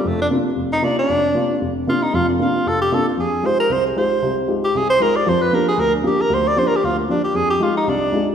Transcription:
X:1
M:4/4
L:1/8
Q:"Swing" 1/4=230
K:Bb
V:1 name="Tenor saxophone"
A, D z3 E D D- | D4 z2 F E | F D F2 A G A F | [K:Fdor] A2 c B c A c2- |
c z2 G A c B d | c =B _B A B D G B | c d (3c B G F B, D G | A G F E D3 z |]
V:2 name="Grand piano"
[F,,,F,,]2 [C,B,DF] z F,,,2 [C,B,DF] z | F,,,2 [C,B,DF] z F,,,2 [C,B,DF] z | [F,,,F,,]2 [C,B,DF] z F,,,2 [C,B,DF] z | [K:Fdor] F,,2 [A,EFG] z C,,2 [A,EFG] z |
[C,,C,]2 [A,EFG] z C,,2 [A,EFG] z | [F,,F,]2 [F,B,DG] z D,,2 [F,B,DG] z | D,,2 [F,B,DG] z D,,2 [F,B,DG] z | F,,2 [A,EFG] z C,,2 [A,EFG] z |]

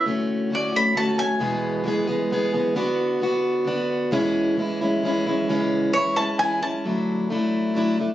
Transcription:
X:1
M:3/4
L:1/8
Q:1/4=132
K:Dlyd
V:1 name="Mandolin"
z2 d b a g- | g2 z4 | z6 | z6 |
z2 c a g a- | a2 z4 |]
V:2 name="Steel-string acoustic guitar"
[D,A,CF]2 [D,A,CF] [A,CF] [D,A,CF] [A,CF] | [E,,B,,E,G,B,G]2 [E,G,B,G] [E,G,B,G] [E,G,B,G] [E,G,B,G] | [D,B,DF]2 [D,B,DF]2 [D,B,DF]2 | [E,,B,,E,G,CE]2 [E,G,CE] [E,G,CE] [E,G,CE] [E,G,CE] |
[C,E,G,CE]2 [E,G,CE] [G,CE] [E,G,CE] [G,CE] | [D,F,A,DE]2 [F,A,DE]2 [F,A,DE] [A,DE] |]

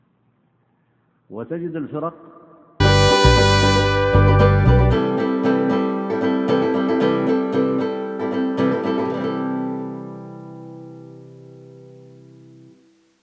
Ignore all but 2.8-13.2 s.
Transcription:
X:1
M:4/4
L:1/16
Q:"Swing 16ths" 1/4=115
K:C
V:1 name="Tonewheel organ"
[Bdgd']16 | z16 | z16 | z16 |
z16 |]
V:2 name="Trumpet"
B12 z4 | z16 | z16 | z16 |
z16 |]
V:3 name="Reed electric piano"
[DGB]12- [DGB]2 z2 | z16 | z16 | z16 |
z16 |]
V:4 name="Nylon-string guitar"
[G,DGB]2 [G,DGB] [DGB] [G,DGB]2 [G,DGB] [DGB]3 [G,DGB] [DGB] [G,DGB]2 [G,DGB] [DGB] | [C,E,G,CEA]2 [G,CEA]2 [C,E,G,CEA]2 [G,CEA]3 [G,CEA] [G,CEA]2 [C,E,G,CEA] [G,CEA] [G,CEA] [G,CEA] | [C,E,G,CEA]2 [G,CEA]2 [C,E,G,CEA]2 [G,CEA]3 [G,CEA] [G,CEA]2 [C,E,G,CEA] [G,CEA] [G,CEA] [G,CEA] | [C,E,G,CEA]16- |
[C,E,G,CEA]16 |]
V:5 name="Fingered electric bass" clef=bass
G,,,2 z B,,, G,,,6 G,,,4 B,,,2 | z16 | z16 | z16 |
z16 |]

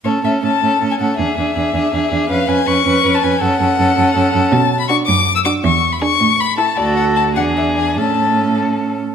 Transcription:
X:1
M:6/8
L:1/16
Q:3/8=107
K:A
V:1 name="Violin"
c2 e2 a4- a g f2 | e12 | ^e2 g2 c'4- c' a g2 | f12 |
a3 b c'2 d'3 e' d'2 | c'3 b c'4 b2 a2 | d2 f2 a2 f2 e2 g2 | a6 z6 |]
V:2 name="Violin"
A2 A2 A2 A2 A2 A2 | G2 G2 G2 G2 G2 G2 | B2 B2 B2 B2 B2 B2 | A2 A2 A2 A2 A2 A2 |
z4 F2 z4 F2 | z4 G2 z4 A2 | A6 G6 | A8- A2 z2 |]
V:3 name="Viola"
C2 C2 C2 C2 C2 C2 | D2 D2 D2 D2 D2 D2 | C2 C2 C2 C2 C2 C2 | C2 C2 C2 C2 C2 C2 |
z4 D2 z4 D2 | z4 D2 z4 E2 | F6 D6 | C8- C2 z2 |]
V:4 name="Cello" clef=bass
A,,2 A,,2 A,,2 A,,2 A,,2 A,,2 | E,,2 E,,2 E,,2 E,,2 E,,2 E,,2 | ^E,,2 E,,2 E,,2 E,,2 E,,2 E,,2 | F,,2 F,,2 F,,2 F,,2 F,,2 F,,2 |
B,,6 F,,6 | E,,6 A,,6 | D,,6 E,,6 | A,,8- A,,2 z2 |]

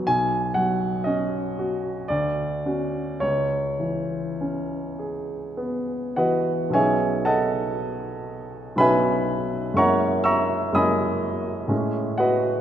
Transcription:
X:1
M:3/4
L:1/8
Q:1/4=58
K:Bmix
V:1 name="Grand piano"
g f d2 =d2 | c4 z [FBdf] | [Gceg] [Adfa]3 [Begb]2 | [cf^ac'] [eac'e'] [dgbd']2 z [FBdf] |]
V:2 name="Grand piano"
B,,, F, C F =D,, [CF] | C,, E, C G B, E, | [B,,,F,B,CD]4 [B,,,F,B,CD]2 | [F,,G,^A,CE]2 [F,,G,A,CE]2 [=A,,G,CE]2 |]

